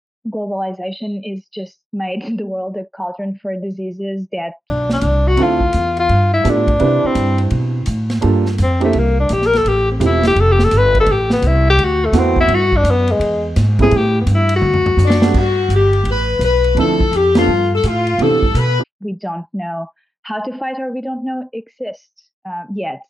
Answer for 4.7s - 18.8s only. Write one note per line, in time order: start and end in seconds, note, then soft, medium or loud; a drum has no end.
4.70 5.01 B1 medium
4.70 4.91 D4 medium
4.90 5.29 D4 medium
4.90 snare medium
5.01 5.36 C2 medium
5.01 hi-hat pedal medium
5.01 ride medium
5.27 5.44 F#4 medium
5.37 5.72 D2 medium
5.37 5.58 C4 medium
5.37 5.58 D4 medium
5.37 5.58 E4 medium
5.37 5.59 F4 medium
5.37 5.59 A4 medium
5.37 ride medium
5.42 5.99 F4 medium
5.61 kick medium
5.73 6.08 E2 medium
5.73 hi-hat pedal medium
5.73 ride medium
5.97 6.31 F4 medium
5.97 ride soft
6.09 6.43 G2 medium
6.09 ride medium
6.34 6.51 E4 medium
6.44 6.79 A2 medium
6.44 6.65 B3 medium
6.44 6.65 D4 medium
6.44 6.65 F4 medium
6.44 6.65 G4 medium
6.44 6.66 A4 medium
6.44 hi-hat pedal medium
6.44 ride medium
6.50 7.08 D4 medium
6.67 kick medium
6.67 ride soft
6.79 7.02 C3 medium
6.79 7.79 C4 medium
6.79 7.79 D4 medium
6.79 7.79 E4 medium
6.79 7.79 G4 medium
6.79 7.80 B4 medium
6.79 ride medium
7.04 7.40 C4 medium
7.04 muted upright bass stroke soft
7.15 7.50 G2 medium
7.15 hi-hat pedal medium
7.15 ride medium
7.38 ride soft
7.50 7.86 B2 medium
7.50 ride medium
7.86 8.21 A2 medium
7.86 hi-hat pedal medium
7.86 ride medium
8.10 snare soft
8.10 ride soft
8.21 8.58 G2 medium
8.21 8.43 A#3 medium
8.21 8.43 D4 medium
8.21 8.43 F4 medium
8.21 8.43 G4 medium
8.21 8.43 A4 medium
8.21 ride medium
8.46 snare soft
8.58 8.93 F2 medium
8.58 hi-hat pedal medium
8.58 ride medium
8.63 8.82 C4 medium
8.80 8.92 A#3 medium
8.80 8.92 C4 medium
8.80 8.92 D4 medium
8.80 8.92 E4 medium
8.80 8.93 G4 medium
8.80 ride medium
8.84 9.00 A3 medium
8.93 9.29 C2 medium
8.93 ride medium
8.99 9.19 A#3 medium
9.20 9.35 D4 medium
9.29 9.64 A#1 medium
9.29 hi-hat pedal medium
9.29 ride medium
9.33 9.48 G4 medium
9.42 snare soft
9.46 9.59 A#4 loud
9.53 snare soft
9.53 ride soft
9.58 9.70 A4 medium
9.65 9.99 A1 medium
9.65 9.90 G4 medium
9.65 ride medium
9.91 10.07 C4 soft
9.99 10.35 E1 medium
9.99 10.21 A3 medium
9.99 10.21 C4 medium
9.99 10.21 E4 medium
9.99 10.21 F4 medium
9.99 10.21 G4 medium
9.99 hi-hat pedal medium
9.99 ride medium
10.06 10.26 E4 medium
10.23 snare medium
10.23 ride soft
10.28 10.42 G4 medium
10.36 10.71 F1 medium
10.36 ride medium
10.40 10.54 A4 medium
10.52 10.66 G4 medium
10.59 snare medium
10.64 10.79 A4 medium
10.71 11.06 G1 medium
10.71 hi-hat pedal medium
10.71 ride medium
10.78 10.98 B4 loud
10.95 kick soft
10.95 ride soft
11.00 11.13 A4 medium
11.06 11.41 A1 medium
11.06 ride medium
11.12 11.32 G4 medium
11.30 11.49 B3 medium
11.30 snare medium
11.42 11.77 C2 medium
11.42 hi-hat pedal soft
11.42 ride medium
11.47 11.68 E4 medium
11.70 11.86 G4 loud
11.77 12.12 D2 medium
11.77 ride medium
11.84 12.07 F#4 medium
12.05 12.20 A3 medium
12.12 12.47 E2 medium
12.12 12.49 A3 medium
12.12 12.49 B3 medium
12.12 12.50 C4 medium
12.12 12.50 E4 medium
12.12 12.50 F#4 medium
12.12 snare soft
12.12 hi-hat pedal medium
12.12 ride medium
12.19 12.40 C4 medium
12.36 kick medium
12.40 12.56 E4 loud
12.47 12.83 G2 medium
12.47 ride medium
12.54 12.78 F#4 medium
12.72 kick medium
12.77 12.92 D4 medium
12.83 13.19 F#2 loud
12.83 hi-hat pedal medium
12.83 ride medium
12.91 13.13 B3 medium
13.08 13.45 G#3 medium
13.08 ride soft
13.19 13.55 E2 medium
13.19 ride medium
13.56 13.91 G#2 loud
13.56 snare soft
13.56 hi-hat pedal medium
13.56 ride medium
13.79 13.91 G3 medium
13.79 13.91 A3 medium
13.79 13.91 B3 medium
13.79 13.92 C4 medium
13.79 13.92 E4 medium
13.79 13.98 G#4 loud
13.79 kick medium
13.79 ride medium
13.91 14.26 A2 medium
13.91 ride medium
13.97 14.18 G4 medium
14.21 14.36 B3 medium
14.26 14.61 G2 loud
14.26 hi-hat pedal medium
14.26 ride medium
14.35 14.54 E4 medium
14.49 ride medium
14.56 15.27 F#4 medium
14.62 14.96 D2 medium
14.62 mid tom medium
14.74 floor tom medium
14.86 floor tom medium
14.97 15.33 F#2 medium
14.97 floor tom medium
14.97 hi-hat pedal medium
15.05 15.35 D4 medium
15.10 snare medium
15.22 15.34 G3 medium
15.22 15.34 A3 medium
15.22 15.34 B3 medium
15.22 15.34 D4 medium
15.22 15.34 F#4 medium
15.22 snare loud
15.34 15.68 G2 medium
15.34 kick medium
15.34 crash medium
15.38 15.72 F#4 medium
15.69 16.03 G1 medium
15.69 hi-hat pedal medium
15.69 ride medium
15.74 16.06 G4 medium
15.93 ride soft
16.04 16.39 A1 medium
16.04 ride medium
16.10 16.41 B4 medium
16.39 16.74 B1 medium
16.39 16.76 B4 medium
16.39 hi-hat pedal medium
16.39 ride medium
16.64 ride soft
16.75 17.11 D2 medium
16.75 16.98 F3 medium
16.75 16.98 A3 medium
16.75 16.98 C4 medium
16.75 16.98 D4 medium
16.75 16.99 E4 medium
16.75 ride medium
16.79 17.14 A4 medium
17.00 kick medium
17.11 17.47 F2 medium
17.11 hi-hat pedal soft
17.11 ride medium
17.15 17.37 G4 medium
17.35 17.47 F3 medium
17.35 17.47 A3 medium
17.35 17.47 B3 medium
17.35 17.48 D4 medium
17.35 17.70 F4 medium
17.35 17.48 A4 medium
17.35 snare medium
17.35 ride medium
17.47 17.82 G2 medium
17.74 17.86 A4 medium
17.83 18.18 A2 medium
17.83 18.20 F4 medium
17.83 hi-hat pedal medium
17.83 ride medium
18.07 ride soft
18.19 18.31 C3 medium
18.19 18.41 E3 medium
18.19 18.41 B3 soft
18.19 18.41 C4 soft
18.19 18.42 D4 soft
18.19 18.42 G4 medium
18.19 18.56 A4 loud
18.19 ride medium
18.31 18.42 B2 medium
18.43 18.54 G2 medium
18.43 kick medium
18.54 18.84 B2 loud
18.54 18.84 B4 medium
18.54 hi-hat pedal medium
18.54 ride medium
18.79 18.84 E3 medium
18.79 18.84 B3 medium
18.79 18.84 C4 medium
18.79 18.84 D4 medium
18.79 18.84 G4 medium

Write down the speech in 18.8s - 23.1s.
we don't know how to fight or we don't know exist um, yet.